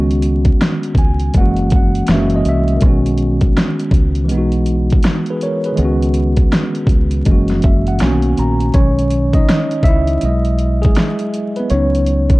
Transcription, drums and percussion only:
0.11 closed hi-hat
0.22 closed hi-hat
0.45 kick, closed hi-hat
0.61 snare, closed hi-hat
0.83 closed hi-hat
0.95 kick, closed hi-hat
1.20 closed hi-hat
1.34 kick, closed hi-hat
1.56 closed hi-hat
1.70 kick, closed hi-hat
1.95 closed hi-hat
2.07 snare, closed hi-hat
2.30 closed hi-hat
2.45 closed hi-hat
2.68 closed hi-hat
2.81 kick, closed hi-hat
3.06 closed hi-hat
3.18 closed hi-hat
3.41 kick, closed hi-hat
3.57 snare, closed hi-hat
3.79 closed hi-hat
3.91 kick, closed hi-hat
4.15 closed hi-hat
4.29 closed hi-hat
4.52 closed hi-hat
4.66 closed hi-hat
4.90 kick, closed hi-hat
5.03 snare, closed hi-hat
5.26 closed hi-hat
5.41 closed hi-hat
5.64 closed hi-hat
5.77 closed hi-hat
6.03 closed hi-hat
6.14 closed hi-hat
6.37 kick, closed hi-hat
6.52 snare, closed hi-hat
6.75 closed hi-hat
6.87 kick, closed hi-hat
7.11 closed hi-hat
7.25 kick, closed hi-hat
7.48 snare, closed hi-hat
7.62 kick, closed hi-hat
7.87 closed hi-hat
7.99 snare, closed hi-hat
8.22 closed hi-hat
8.37 closed hi-hat
8.60 closed hi-hat
8.74 kick, closed hi-hat
8.99 closed hi-hat
9.10 closed hi-hat
9.33 kick, closed hi-hat
9.49 snare, closed hi-hat
9.71 closed hi-hat
9.83 kick, closed hi-hat
10.07 closed hi-hat
10.21 closed hi-hat
10.45 closed hi-hat
10.59 closed hi-hat
10.83 kick, closed hi-hat
10.95 snare, closed hi-hat
11.19 closed hi-hat
11.34 closed hi-hat
11.56 closed hi-hat
11.70 closed hi-hat
11.95 closed hi-hat
12.06 closed hi-hat
12.30 kick, closed hi-hat

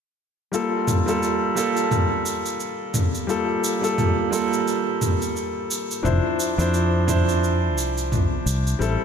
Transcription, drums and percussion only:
0.54 cabasa
0.88 mid tom, cabasa
1.08 cabasa
1.23 cabasa
1.57 cabasa
1.77 cabasa
1.91 mid tom, cabasa
2.26 cabasa
2.46 cabasa
2.60 cabasa
2.94 mid tom, cabasa
3.15 cabasa
3.29 cabasa
3.64 cabasa
3.84 cabasa
3.98 mid tom, cabasa
4.33 cabasa
4.53 cabasa
4.68 cabasa
5.02 mid tom, cabasa
5.22 cabasa
5.37 cabasa
5.71 cabasa
5.91 cabasa
6.05 mid tom, cabasa
6.40 cabasa
6.60 cabasa
6.74 cabasa
7.08 mid tom, cabasa
7.29 cabasa
7.44 cabasa
7.78 cabasa
7.98 cabasa
8.12 mid tom, cabasa
8.47 cabasa
8.67 cabasa
8.82 cabasa

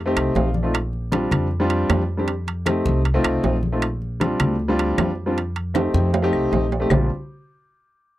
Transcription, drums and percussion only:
0.17 high conga, high timbale, claves
0.35 high conga, low timbale
0.54 high conga
0.74 high timbale, claves
0.93 high conga
1.12 high conga, high timbale, low timbale
1.31 high conga, low conga, high timbale, claves
1.51 high conga
1.70 high conga, high timbale
1.89 high conga, high timbale, low timbale, claves
2.28 high conga, high timbale
2.47 high conga, high timbale
2.66 high conga, high timbale, low timbale, claves
2.86 high conga
3.05 high conga, high timbale
3.24 high conga, high timbale, claves
3.44 high conga, low timbale
3.63 high conga
3.82 high timbale, claves
4.02 high conga
4.21 high conga, high timbale, low timbale
4.40 high conga, low conga, high timbale, claves
4.59 high conga
4.78 high conga, high timbale
4.98 high conga, high timbale, low timbale, claves
5.37 high conga, high timbale
5.56 high conga, high timbale
5.75 high conga, high timbale, claves
5.94 high conga
6.14 high conga, low timbale
6.33 high conga, claves
6.52 high conga, low timbale
6.72 low timbale
6.90 low conga, low timbale, claves

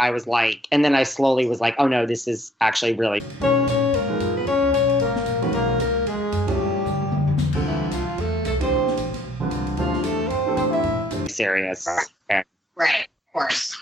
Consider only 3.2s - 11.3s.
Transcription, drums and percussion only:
3.30 ride
3.41 ride
3.67 hi-hat pedal, ride
3.94 ride
4.20 hi-hat pedal, ride
4.47 ride
4.62 kick
4.74 hi-hat pedal, ride
4.89 ride
5.00 ride
5.16 snare
5.26 hi-hat pedal, ride
5.42 ride
5.53 ride
5.80 hi-hat pedal, ride
6.07 ride
6.32 hi-hat pedal, ride
6.47 kick, ride
6.86 hi-hat pedal, mid tom
7.02 mid tom
7.12 mid tom
7.28 floor tom
7.38 snare, hi-hat pedal
7.53 kick, crash
7.91 hi-hat pedal, ride
8.18 ride
8.45 hi-hat pedal, ride
8.60 kick, ride
8.87 snare
8.97 hi-hat pedal, ride
9.14 snare, ride
9.51 hi-hat pedal, ride
9.67 ride
9.77 ride
9.93 snare
10.04 hi-hat pedal, ride
10.30 ride
10.57 hi-hat pedal, ride
10.73 ride
10.84 ride
11.11 hi-hat pedal, ride

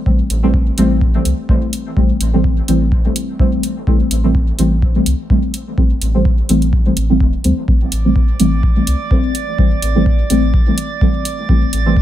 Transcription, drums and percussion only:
0.06 kick
0.30 closed hi-hat
0.54 kick
0.78 closed hi-hat
1.01 kick
1.25 closed hi-hat
1.49 kick
1.73 closed hi-hat
1.97 kick
2.21 closed hi-hat
2.44 kick
2.68 closed hi-hat
2.92 kick
3.16 closed hi-hat
3.40 kick
3.63 closed hi-hat
3.87 kick
4.11 closed hi-hat
4.35 kick
4.59 closed hi-hat
4.82 kick
5.06 closed hi-hat
5.30 kick
5.54 closed hi-hat
5.78 kick
6.02 closed hi-hat
6.25 kick
6.49 closed hi-hat
6.62 closed hi-hat
6.73 kick
6.97 closed hi-hat
7.20 kick
7.44 closed hi-hat
7.68 kick
7.92 closed hi-hat
8.16 kick
8.40 closed hi-hat
8.63 kick
8.87 closed hi-hat
9.11 kick
9.35 closed hi-hat
9.59 kick
9.82 closed hi-hat
10.06 kick
10.30 closed hi-hat
10.54 kick
10.78 closed hi-hat
11.01 kick
11.25 closed hi-hat
11.49 kick
11.73 closed hi-hat
11.97 kick

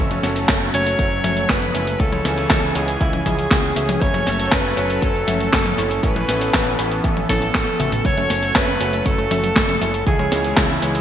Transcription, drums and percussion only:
0.11 closed hi-hat, high tom
0.23 snare, closed hi-hat
0.36 closed hi-hat
0.49 kick, snare, clap, closed hi-hat
0.61 closed hi-hat
0.74 closed hi-hat
0.87 closed hi-hat
0.99 kick, closed hi-hat
1.12 closed hi-hat
1.24 closed hi-hat, high tom
1.37 closed hi-hat
1.49 kick, snare, clap, closed hi-hat
1.62 closed hi-hat, high tom
1.75 closed hi-hat
1.87 closed hi-hat
2.00 kick, closed hi-hat
2.12 closed hi-hat, high tom
2.25 snare, closed hi-hat
2.38 closed hi-hat
2.50 kick, snare, clap, closed hi-hat
2.63 closed hi-hat
2.75 closed hi-hat
2.88 closed hi-hat
3.01 kick, closed hi-hat
3.13 closed hi-hat, high tom
3.26 kick, closed hi-hat, high tom
3.39 closed hi-hat
3.51 kick, snare, clap, closed hi-hat
3.64 closed hi-hat
3.76 closed hi-hat
3.89 closed hi-hat, high tom
4.02 kick, closed hi-hat
4.14 closed hi-hat, high tom
4.27 snare, closed hi-hat
4.40 closed hi-hat
4.52 kick, snare, clap, closed hi-hat
4.65 closed hi-hat
4.77 closed hi-hat
4.90 closed hi-hat
5.02 kick, closed hi-hat
5.15 closed hi-hat
5.28 closed hi-hat, high tom
5.41 closed hi-hat
5.53 kick, snare, clap, closed hi-hat
5.66 closed hi-hat, high tom
5.78 closed hi-hat
5.91 closed hi-hat
6.03 kick, closed hi-hat
6.16 closed hi-hat, high tom
6.29 snare, closed hi-hat
6.41 closed hi-hat
6.54 kick, snare, clap, closed hi-hat
6.67 closed hi-hat
6.79 closed hi-hat
6.92 closed hi-hat
7.04 kick, closed hi-hat
7.17 closed hi-hat, high tom
7.29 kick, snare, closed hi-hat, high tom
7.42 closed hi-hat
7.55 kick, snare, clap, closed hi-hat
7.67 closed hi-hat, high tom
7.80 closed hi-hat, mid tom
7.92 closed hi-hat, mid tom
8.05 kick, closed hi-hat
8.18 closed hi-hat, high tom
8.30 snare, closed hi-hat
8.43 closed hi-hat
8.55 kick, snare, clap, closed hi-hat
8.68 closed hi-hat
8.81 closed hi-hat
8.93 closed hi-hat
9.06 kick, closed hi-hat
9.18 closed hi-hat
9.31 closed hi-hat, high tom
9.44 closed hi-hat
9.56 kick, snare, clap, closed hi-hat
9.69 closed hi-hat, high tom
9.82 closed hi-hat
9.94 closed hi-hat
10.07 kick, closed hi-hat
10.19 closed hi-hat, high tom
10.32 snare, closed hi-hat
10.45 closed hi-hat
10.57 kick, snare, clap, closed hi-hat
10.70 closed hi-hat
10.82 closed hi-hat
10.95 closed hi-hat

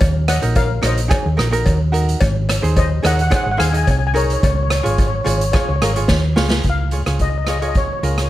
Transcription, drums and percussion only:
0.01 kick, closed hi-hat, cowbell
0.28 cross-stick, closed hi-hat, cowbell
0.42 closed hi-hat
0.56 kick, closed hi-hat, cowbell
0.83 cross-stick, closed hi-hat, cowbell
0.97 closed hi-hat
1.11 kick, cross-stick, closed hi-hat, cowbell
1.39 cross-stick, closed hi-hat
1.53 closed hi-hat
1.66 kick, closed hi-hat, cowbell
1.94 closed hi-hat
2.09 closed hi-hat
2.21 kick, closed hi-hat, cowbell
2.49 cross-stick, closed hi-hat, cowbell
2.64 closed hi-hat
2.76 kick, closed hi-hat, cowbell
3.03 cross-stick, closed hi-hat, cowbell
3.19 closed hi-hat
3.31 kick, cross-stick, closed hi-hat, cowbell
3.60 cross-stick, closed hi-hat
3.74 closed hi-hat
3.87 kick, closed hi-hat, cowbell
4.15 closed hi-hat
4.30 closed hi-hat
4.43 kick, closed hi-hat, cowbell
4.70 cross-stick, closed hi-hat, cowbell
4.86 closed hi-hat
4.98 kick, closed hi-hat, cowbell
5.26 closed hi-hat, cowbell
5.41 closed hi-hat
5.53 kick, cross-stick, closed hi-hat, cowbell
5.82 cross-stick, closed hi-hat
5.96 closed hi-hat
6.08 kick, snare, cowbell
6.37 snare
6.51 snare
6.64 kick, closed hi-hat
6.91 closed hi-hat
7.06 cross-stick, closed hi-hat
7.19 kick, closed hi-hat
7.47 cross-stick, closed hi-hat
7.62 closed hi-hat
7.75 kick, closed hi-hat
8.03 closed hi-hat
8.18 cross-stick, closed hi-hat

